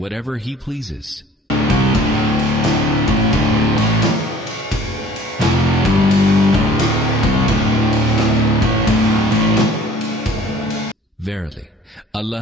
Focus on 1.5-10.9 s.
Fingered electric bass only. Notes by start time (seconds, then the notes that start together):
Already playing: D1
1.70 C2
1.95 D1
3.08 A1
3.33 D1
3.78 A1
5.41 F1
5.85 G1
6.54 D1
7.23 C2
7.48 D1
8.63 A1
8.87 D1
9.32 A1